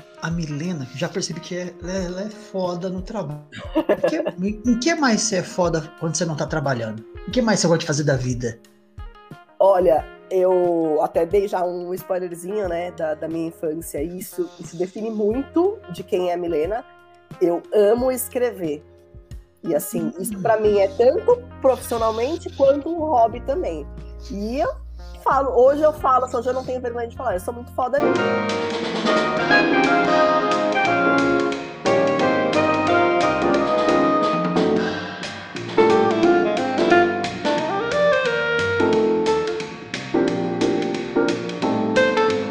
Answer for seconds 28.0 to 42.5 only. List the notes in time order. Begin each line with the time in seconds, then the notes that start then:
Already playing: A#2
28.02 F#3 G#3 A#3 C4 D4 F4 A#4 C5
28.14 G#2 D#3 F#3 A#3 C4 D#4 A#4, ride
28.48 F#2, hi-hat pedal, ride
28.60 snare
28.70 snare, ride
28.82 F2, snare
28.94 snare
29.04 F#3 C4 D#4 F#4 A#4 D#5, snare
29.16 D#2, snare, hi-hat pedal
29.37 F#3 C4 D#4 F4 A#4 C5 F5, kick, crash
29.50 C#2 C3 E3 F3 G#3 B3 C4 D4 F4 G4 C5 D#5 G#5
29.70 C#3 F3 C4 D#4 G4 G#4 C5 G5
29.83 F2 G#3 C4 D#4 F4 G#4 C5 F5, hi-hat pedal, ride
30.04 G#3 C4 D#4 F4 G#4 D#5, kick, crash
30.17 D#2
30.40 G#3 C4 D#4 F4 G#4 D#5
30.50 C#2, hi-hat pedal, ride
30.72 D#4 G4 G#4 C5 G5, ride
30.84 A#1 G#3 C#4 F4 C5 F5, ride
30.88 C#4 G#4
31.06 F3 A#3 C#4 G#4 C5
31.17 C2, hi-hat pedal, ride
31.38 muted upright bass stroke, ride
31.51 D#2, ride
31.85 A#1 D#3 G3 A#3 C#4 D#4 G4 C#5, hi-hat pedal, ride
32.06 muted upright bass stroke, ride
32.19 G#1 D#3 G3 G#3 A#3 C4 D#4 G4 C5, ride
32.53 G1 G3 C4 D#4 G4 A#4 D#5, hi-hat pedal, ride
32.74 ride
32.86 A#1 G3 C4 D#4 F4 A#4 C5 F5, ride
33.20 C2 G3 C4 D#4 G4 A#4 D#5, hi-hat pedal, ride
33.41 D#3 G3 G#3 B3 C4 C#4 D4 F4 G4 A#4 D5, ride
33.53 C#2 G#3 B3 D#4 F4 G#4 D#5, ride
33.65 snare
33.77 snare
33.87 F2 D#3 G#3 B3 C#4 F4, hi-hat pedal, ride
34.08 muted upright bass stroke
34.21 D2, snare
34.33 high tom
34.44 high tom
34.55 F#2 D3 F#3 A3 C4 D#4, snare, hi-hat pedal
34.76 kick, crash
34.89 G2
35.22 D2, hi-hat pedal, ride
35.42 muted upright bass stroke
35.55 A#1, ride
35.67 snare
35.77 D3 G3 A3 A#3 F4 A4, snare
35.89 A1 G4, hi-hat pedal, ride
36.10 E4, ride
36.22 F1 D3 F3 G#3 C4 F4, ride
36.45 G#3
36.55 G#1 C4, hi-hat pedal, ride
36.77 D3 F3 G3 B3 E4 F4, snare, ride
36.90 G1 F4, ride
37.23 B1, hi-hat pedal, ride
37.44 D4, snare, ride
37.57 C2 D#4, ride
37.70 G4
37.80 A#4
37.91 F2 D5, hi-hat pedal, ride
38.12 C5, muted upright bass stroke, ride
38.25 D#2 A#4, ride
38.58 G2, hi-hat pedal, ride
38.80 F3 A3 C4 D#4 A4, muted upright bass stroke, ride
38.92 F2, ride
39.26 D#2 A4, hi-hat pedal, ride
39.47 F4, muted upright bass stroke, ride
39.60 D2, ride
39.71 C2
39.82 A1
39.93 C2, hi-hat pedal, ride
40.14 F3 A#3 C4 D4 G4
40.27 A#1, ride
40.61 D2 F3 A#3 C4 D4 G4, hi-hat pedal, ride
40.82 ride
40.94 C2, ride
41.16 F3 A#3 C4 D4 A#4
41.28 A#1, hi-hat pedal, ride
41.49 ride
41.62 A1 G3 A3 C4 D#4 A4, ride
41.95 G1 C5, hi-hat pedal, ride
42.16 A4, ride
42.28 G#1, ride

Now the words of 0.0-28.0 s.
a Milena, já percebi que é, ela é foda no trabalho. Em que, em que mais você é foda quando você não tá trabalhando? Em que mais você gosta de fazer da vida? Olha, eu até dei já um spoilerzinho, né, da, da minha infância. Isso, isso define muito de quem é a Milena. Eu amo escrever. E assim, isso para mim é tanto profissionalmente quanto um hobby também. E eu falo, hoje eu falo, hoje eu não tenho vergonha de falar, eu sou muito foda